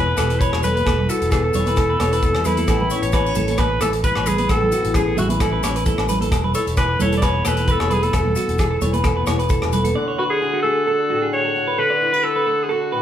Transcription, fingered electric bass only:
0.00 0.14 E1 medium
0.18 0.50 E1 medium
0.53 0.84 E1 medium
0.87 1.07 E1 medium
1.21 1.52 E1 medium
1.55 1.96 E1 medium
2.01 2.32 E1 medium
2.35 2.66 E2 medium
2.68 2.89 A1 loud
3.02 3.33 A1 medium
3.36 3.78 A1 medium
3.81 4.13 A1 medium
4.17 4.47 A1 medium
4.50 4.71 A1 medium
4.85 5.16 A1 medium
5.18 5.60 A1 medium
5.64 5.96 A1 medium
5.98 6.29 A1 medium
6.32 6.53 E1 medium
6.67 6.97 E1 medium
7.01 7.42 E1 medium
7.46 7.78 E1 medium
7.80 8.11 E1 medium
8.14 8.35 E1 loud
8.48 8.79 E1 medium
8.82 9.24 E1 medium
9.27 9.59 E1 medium
9.62 9.93 E1 medium

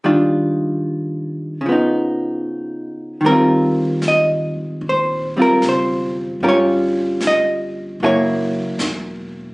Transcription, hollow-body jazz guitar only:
0.04 1.61 D#3 soft
0.04 1.63 G3 soft
0.04 1.64 D4 soft
0.04 1.64 F4 soft
1.61 3.20 C#3 soft
1.66 3.23 F3 soft
1.66 3.25 B3 soft
1.72 3.27 D#4 soft
3.21 6.41 D#3 soft
3.25 5.35 G3 soft
3.25 5.37 C4 soft
3.25 4.07 A#4 medium
3.32 5.38 F4 soft
4.08 4.81 D#5 medium
4.89 5.35 C5 medium
5.37 6.42 G3 soft
5.37 6.43 C4 soft
5.37 6.42 F4 soft
5.42 5.64 A#4 medium
5.69 6.41 C5 medium
6.43 8.01 G3 soft
6.43 8.01 C#4 soft
6.43 8.02 F4 soft
6.43 6.48 A#4 soft
6.49 7.27 C#5 medium
7.27 7.99 D#5 medium
8.03 9.53 F#3 soft
8.03 9.53 A#3 soft
8.03 9.53 E4 soft
8.03 9.30 C#5 medium

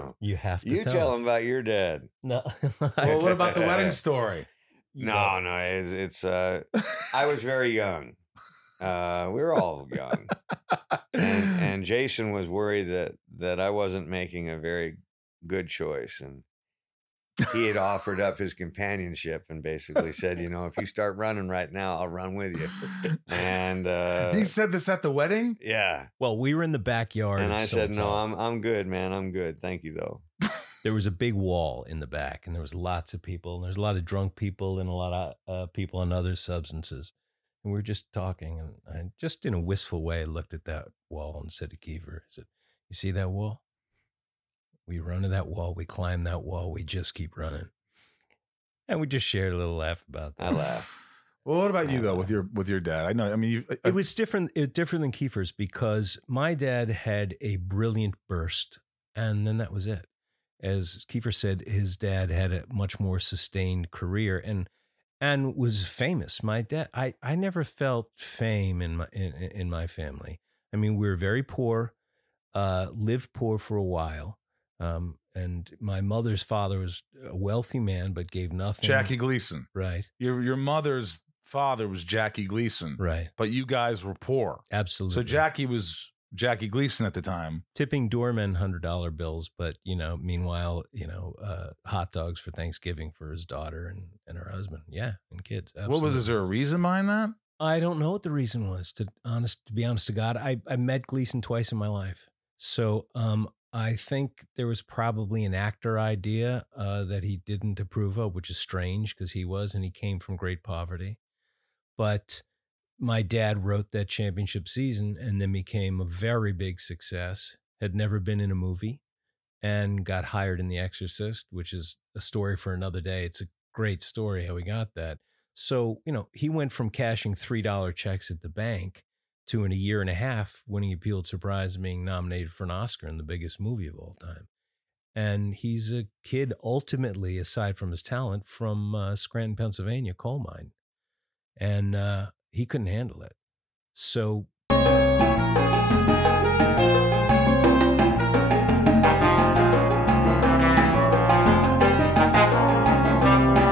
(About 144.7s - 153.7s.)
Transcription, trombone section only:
149.03 149.20 G#2 medium
149.03 149.20 C3 medium
149.03 149.11 D#3 loud
149.21 149.69 G#2 medium
149.21 149.69 C3 medium
149.21 149.53 F3 loud
149.55 150.21 C#3 medium
149.55 149.89 F3 medium
149.55 149.88 G#3 loud
149.91 150.39 G#2 medium
149.91 150.43 F3 loud
149.91 150.39 C#4 medium
150.43 150.59 G2 medium
150.43 150.59 A#2 medium
150.43 150.58 E3 loud
150.59 151.09 G2 medium
150.59 151.09 A#2 medium
150.59 151.08 E3 loud
151.12 151.78 G#2 medium
151.12 151.78 C#3 medium
151.12 151.64 F3 medium
152.17 152.25 D#3 medium
152.34 152.42 G#3 loud
152.52 153.03 F3 medium
152.52 152.68 A#3 loud
152.52 153.17 C#4 medium
152.69 152.85 A#3 loud
152.87 152.95 D#3 medium
153.04 153.20 F3 medium
153.22 153.38 A#2 medium
153.22 153.38 E3 medium
153.22 153.37 G3 loud
153.39 153.72 A#2 medium
153.39 153.72 E3 medium
153.39 153.72 G3 loud

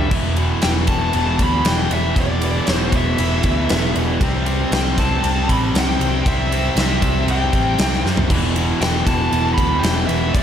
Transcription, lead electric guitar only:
0.00 0.11 E5 loud
0.63 0.70 G5 medium
0.88 1.36 A5 medium
1.43 1.68 B5 loud
1.66 1.92 G5 medium
1.93 2.16 E5 medium
2.20 2.72 D5 medium
2.72 2.91 C5 medium
2.96 3.93 E5 medium
4.73 4.99 G5 medium
4.99 5.46 A5 medium
5.50 5.57 B5 loud
5.78 6.27 G5 medium
6.27 6.79 E5 medium
6.80 7.30 E5 medium
7.31 8.02 G5 medium
8.81 9.08 G5 medium
9.07 9.54 A5 loud
9.54 9.82 B5 loud
9.79 10.06 G5 loud
10.07 10.31 E5 loud
10.34 10.43 D5 medium

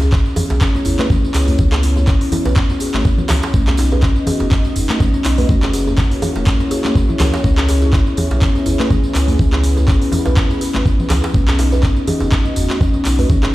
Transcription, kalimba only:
0.61 0.69 C#4 medium
0.75 0.85 C#4 medium
0.86 0.99 E4 medium
0.99 1.05 B4 medium
1.10 1.23 C#4 loud
1.34 1.47 G#4 medium
2.08 2.15 C#4 medium
2.21 2.31 C#4 medium
2.32 2.45 E4 medium
2.46 2.51 B4 medium
2.56 2.69 C#4 loud
2.81 2.93 G#4 medium
3.54 3.61 C#4 medium
3.68 3.77 C#4 medium
3.79 3.91 D#4 medium
3.92 3.98 B4 medium
4.03 4.16 C#4 loud
4.27 4.39 G#4 medium
5.00 5.08 C#4 medium
5.14 5.24 C#4 medium
5.25 5.38 D#4 medium
5.38 5.44 B4 medium
5.49 5.62 C#4 loud
5.74 5.86 G#4 medium
6.47 6.54 C#4 medium
6.60 6.70 C#4 medium
6.71 6.83 G#4 loud
6.85 6.94 C#4 loud
6.96 7.08 F#4 medium
7.09 7.19 E4 medium
7.20 7.32 A#4 medium
7.44 7.57 C#4 loud
7.69 7.81 G#4 medium
8.42 8.49 C#4 medium
8.55 8.65 C#4 medium
8.66 8.79 E4 medium
8.80 8.86 B4 medium
8.91 9.03 C#4 loud
9.15 9.27 G#4 medium
9.88 9.95 C#4 medium
10.02 10.11 C#4 medium
10.12 10.25 E4 medium
10.26 10.32 B4 medium
10.37 10.50 C#4 loud
10.61 10.73 G#4 medium
11.34 11.42 C#4 medium
11.48 11.58 C#4 medium
11.59 11.72 D#4 medium
11.72 11.78 B4 medium
11.83 11.96 C#4 loud
12.08 12.20 G#4 medium
12.81 12.88 C#4 medium
12.94 13.04 C#4 medium
13.05 13.18 D#4 medium
13.19 13.25 B4 medium
13.30 13.43 C#4 loud

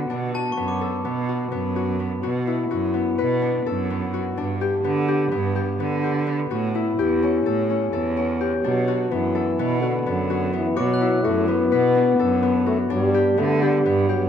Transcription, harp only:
0.00 0.57 B3 medium
0.00 0.34 F#4 medium
0.10 2.90 D4 medium
0.34 1.28 F#4 medium
0.57 1.04 B3 medium
0.81 3.01 A4 medium
1.05 1.51 B3 medium
1.29 1.75 F#4 medium
1.52 1.99 B3 medium
1.76 2.23 F#4 medium
2.00 2.93 B3 medium
2.23 2.70 F#4 medium
2.47 5.08 E4 medium
2.71 4.13 F#4 medium
2.94 3.90 B3 medium
3.18 5.23 B4 medium
3.42 4.37 D4 medium
3.66 5.86 A4 medium
3.90 4.84 B3 medium
4.14 4.67 F#4 medium
4.37 7.17 D4 medium
4.61 5.08 G4 medium
4.84 5.31 B3 medium
5.08 5.55 G4 medium
5.32 5.79 B3 medium
5.56 6.03 G4 medium
5.80 6.26 B3 medium
6.03 6.57 G4 medium
6.27 9.11 B3 medium
6.51 7.05 F#4 medium
6.75 9.36 E4 medium
6.99 8.40 G4 medium
7.23 7.69 C#4 medium
7.46 7.92 A4 medium
7.70 8.16 C#4 medium
7.93 9.35 A4 medium
8.17 8.70 C#4 medium
8.41 8.94 G4 medium
8.64 11.44 D4 medium
8.88 9.82 F#4 medium
9.11 9.59 B3 medium
9.35 11.55 A4 medium
9.59 10.06 B3 medium
9.82 10.29 F#4 medium
10.06 10.53 B3 medium
10.30 10.76 F#4 medium
10.53 11.47 B3 medium
10.76 11.24 F#4 medium
11.01 13.62 E4 medium
11.24 12.66 F#4 medium
11.48 12.42 B3 medium
11.72 13.77 B4 medium
11.95 12.90 D4 medium
12.19 14.28 A4 medium
12.43 13.37 B3 medium
12.66 13.20 F#4 medium
12.90 14.28 D4 medium
13.14 13.61 G4 medium
13.38 13.85 B3 medium
13.62 14.09 G4 medium
13.86 14.28 B3 medium
14.09 14.28 G4 medium

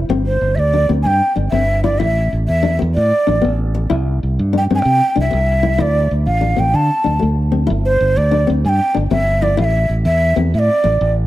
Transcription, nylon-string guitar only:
0.10 0.31 C4 medium
0.74 0.84 D4 medium
0.89 1.11 C4 medium
1.36 1.47 D4 medium
1.52 1.74 C4 medium
1.84 1.95 E4 medium
2.00 2.21 E4 medium
2.63 2.74 D4 medium
2.79 muted nylon-string guitar stroke medium
3.27 3.37 D4 medium
3.42 3.63 B3 medium
3.75 muted nylon-string guitar stroke medium
3.90 4.11 E4 medium
4.53 4.64 D4 medium
4.71 4.91 C4 medium
5.16 5.27 D4 medium
5.31 5.53 C4 medium
5.63 5.74 E4 medium
5.78 6.00 E4 medium
6.41 6.52 D4 medium
6.56 6.78 C4 medium
7.04 7.15 D4 medium
7.19 7.41 A3 medium
7.52 7.63 C4 medium
7.67 7.89 E4 medium
8.31 8.42 D4 medium
8.47 8.69 C4 medium
8.94 9.05 D4 medium
9.11 9.32 C4 medium
9.42 9.53 E4 medium
9.57 9.79 E4 medium
10.36 10.58 C4 medium
10.84 muted nylon-string guitar stroke medium

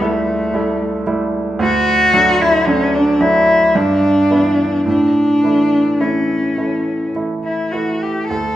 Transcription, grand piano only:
0.00 1.62 C#2 medium
0.00 0.54 G3 soft
0.00 0.02 A3 soft
0.00 0.49 A3 soft
0.00 0.02 E4 soft
0.00 0.50 E4 soft
0.54 1.02 G3 soft
0.54 1.02 A3 soft
0.54 1.02 E4 medium
1.07 1.56 G3 soft
1.07 1.56 A3 soft
1.07 1.56 E4 medium
1.59 2.11 D2 medium
2.13 2.63 F#3 soft
2.13 2.63 A3 soft
2.13 2.63 D4 soft
2.67 3.17 F#3 soft
2.67 3.17 A3 soft
2.67 3.17 D4 soft
3.21 3.71 F#3 soft
3.21 3.71 A3 soft
3.21 3.71 D4 soft
3.75 4.29 G2 medium
4.30 4.83 E3 soft
4.30 4.83 B3 soft
4.30 4.83 E4 soft
4.86 5.41 A2 medium
5.43 5.97 E3 soft
5.43 5.97 A3 soft
5.43 5.97 E4 soft
6.00 6.53 E3 soft
6.00 6.54 A3 soft
6.00 6.54 E4 soft
6.58 7.11 E3 soft
6.58 7.11 A3 soft
6.58 7.11 E4 soft
7.16 7.69 E3 soft
7.16 7.69 A3 soft
7.16 7.69 E4 soft
7.73 8.27 E3 soft
7.73 8.27 A3 soft
7.73 8.27 E4 soft
8.30 8.55 D2 soft

